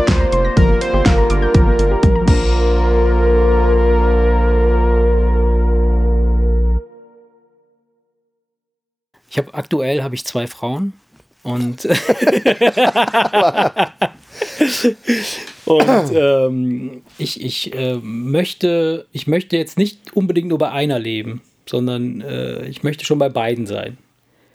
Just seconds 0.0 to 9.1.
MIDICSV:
0, 0, Header, 1, 6, 480
1, 0, Start_track
1, 0, Key_signature, -2, "major"
1, 0, Tempo, 487805
1, 560, Time_signature, 4, 2, 24, 8
1, 8991, End_track
2, 0, Start_track
2, 0, Title_t, "Analog synth lead"
2, 0, Program_c, 0, 81
2, 82, Note_on_c, 0, 72, 101
2, 555, Note_off_c, 0, 72, 0
2, 561, Note_on_c, 0, 70, 98
2, 783, Note_off_c, 0, 70, 0
2, 800, Note_on_c, 0, 72, 96
2, 1040, Note_on_c, 0, 70, 88
2, 1055, Note_off_c, 0, 72, 0
2, 2233, Note_off_c, 0, 70, 0
2, 2239, Note_on_c, 0, 70, 94
2, 6663, Note_off_c, 0, 70, 0
2, 8991, End_track
3, 0, Start_track
3, 0, Title_t, "Synth pluck"
3, 0, Program_c, 1, 84
3, 200, Note_on_c, 1, 82, 81
3, 297, Note_off_c, 1, 82, 0
3, 320, Note_on_c, 1, 84, 91
3, 417, Note_off_c, 1, 84, 0
3, 440, Note_on_c, 1, 94, 87
3, 537, Note_off_c, 1, 94, 0
3, 560, Note_on_c, 1, 53, 95
3, 657, Note_off_c, 1, 53, 0
3, 680, Note_on_c, 1, 58, 72
3, 777, Note_off_c, 1, 58, 0
3, 920, Note_on_c, 1, 67, 84
3, 1017, Note_off_c, 1, 67, 0
3, 1041, Note_on_c, 1, 77, 91
3, 1138, Note_off_c, 1, 77, 0
3, 1161, Note_on_c, 1, 82, 84
3, 1258, Note_off_c, 1, 82, 0
3, 1280, Note_on_c, 1, 86, 90
3, 1377, Note_off_c, 1, 86, 0
3, 1400, Note_on_c, 1, 91, 87
3, 1497, Note_off_c, 1, 91, 0
3, 1520, Note_on_c, 1, 53, 88
3, 1617, Note_off_c, 1, 53, 0
3, 1641, Note_on_c, 1, 58, 72
3, 1738, Note_off_c, 1, 58, 0
3, 1881, Note_on_c, 1, 67, 80
3, 1978, Note_off_c, 1, 67, 0
3, 2120, Note_on_c, 1, 82, 86
3, 2182, Note_on_c, 1, 53, 84
3, 2217, Note_off_c, 1, 82, 0
3, 2221, Note_on_c, 1, 58, 78
3, 2261, Note_on_c, 1, 62, 77
3, 2300, Note_on_c, 1, 70, 96
3, 6605, Note_off_c, 1, 53, 0
3, 6645, Note_off_c, 1, 58, 0
3, 6684, Note_off_c, 1, 62, 0
3, 6723, Note_off_c, 1, 70, 0
3, 8991, End_track
4, 0, Start_track
4, 0, Title_t, "Woodwind section"
4, 0, Program_c, 2, 71
4, 0, Note_on_c, 2, 48, 80
4, 0, Note_on_c, 2, 53, 73
4, 0, Note_on_c, 2, 58, 71
4, 0, Note_on_c, 2, 65, 86
4, 520, Note_off_c, 2, 48, 0
4, 541, Note_off_c, 2, 53, 0
4, 541, Note_off_c, 2, 65, 0
4, 558, Note_on_c, 2, 55, 70
4, 559, Note_on_c, 2, 50, 77
4, 559, Note_on_c, 2, 65, 86
4, 2072, Note_off_c, 2, 50, 0
4, 2072, Note_off_c, 2, 55, 0
4, 2072, Note_off_c, 2, 58, 0
4, 2072, Note_off_c, 2, 65, 0
4, 2239, Note_on_c, 2, 58, 70
4, 2239, Note_on_c, 2, 65, 85
4, 2240, Note_on_c, 2, 50, 77
4, 2240, Note_on_c, 2, 53, 73
4, 6663, Note_off_c, 2, 50, 0
4, 6663, Note_off_c, 2, 53, 0
4, 6663, Note_off_c, 2, 58, 0
4, 6663, Note_off_c, 2, 65, 0
4, 8991, End_track
5, 0, Start_track
5, 0, Title_t, "Analog synth bass"
5, 0, Program_c, 3, 38
5, 79, Note_on_c, 3, 38, 92
5, 247, Note_off_c, 3, 38, 0
5, 319, Note_on_c, 3, 29, 96
5, 487, Note_off_c, 3, 29, 0
5, 559, Note_on_c, 3, 31, 113
5, 727, Note_off_c, 3, 31, 0
5, 920, Note_on_c, 3, 31, 105
5, 1004, Note_off_c, 3, 31, 0
5, 1041, Note_on_c, 3, 31, 93
5, 1208, Note_off_c, 3, 31, 0
5, 1279, Note_on_c, 3, 31, 94
5, 1448, Note_off_c, 3, 31, 0
5, 1521, Note_on_c, 3, 31, 103
5, 1689, Note_off_c, 3, 31, 0
5, 1759, Note_on_c, 3, 31, 96
5, 1928, Note_off_c, 3, 31, 0
5, 1999, Note_on_c, 3, 34, 96
5, 2167, Note_off_c, 3, 34, 0
5, 2240, Note_on_c, 3, 34, 98
5, 6663, Note_off_c, 3, 34, 0
5, 8991, End_track
6, 0, Start_track
6, 0, Title_t, "Drums"
6, 77, Note_on_c, 9, 42, 73
6, 79, Note_on_c, 9, 36, 104
6, 80, Note_on_c, 9, 38, 99
6, 175, Note_off_c, 9, 42, 0
6, 177, Note_off_c, 9, 36, 0
6, 178, Note_off_c, 9, 38, 0
6, 319, Note_on_c, 9, 42, 70
6, 418, Note_off_c, 9, 42, 0
6, 559, Note_on_c, 9, 36, 103
6, 560, Note_on_c, 9, 42, 72
6, 658, Note_off_c, 9, 36, 0
6, 658, Note_off_c, 9, 42, 0
6, 800, Note_on_c, 9, 42, 80
6, 898, Note_off_c, 9, 42, 0
6, 1040, Note_on_c, 9, 38, 110
6, 1041, Note_on_c, 9, 36, 117
6, 1041, Note_on_c, 9, 42, 76
6, 1139, Note_off_c, 9, 36, 0
6, 1139, Note_off_c, 9, 38, 0
6, 1140, Note_off_c, 9, 42, 0
6, 1279, Note_on_c, 9, 42, 74
6, 1377, Note_off_c, 9, 42, 0
6, 1520, Note_on_c, 9, 42, 68
6, 1521, Note_on_c, 9, 36, 114
6, 1618, Note_off_c, 9, 42, 0
6, 1619, Note_off_c, 9, 36, 0
6, 1762, Note_on_c, 9, 42, 64
6, 1861, Note_off_c, 9, 42, 0
6, 1998, Note_on_c, 9, 42, 74
6, 1999, Note_on_c, 9, 36, 104
6, 2000, Note_on_c, 9, 48, 52
6, 2096, Note_off_c, 9, 42, 0
6, 2098, Note_off_c, 9, 36, 0
6, 2098, Note_off_c, 9, 48, 0
6, 2239, Note_on_c, 9, 49, 79
6, 2240, Note_on_c, 9, 36, 103
6, 2338, Note_off_c, 9, 36, 0
6, 2338, Note_off_c, 9, 49, 0
6, 8991, End_track
0, 0, End_of_file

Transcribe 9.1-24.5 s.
Ich habe aktuell habe ich zwei Frauen und und ähm, ich, ich äh, möchte ich möchte jetzt nicht unbedingt nur bei einer leben, sondern äh, ich möchte schon bei beiden sein.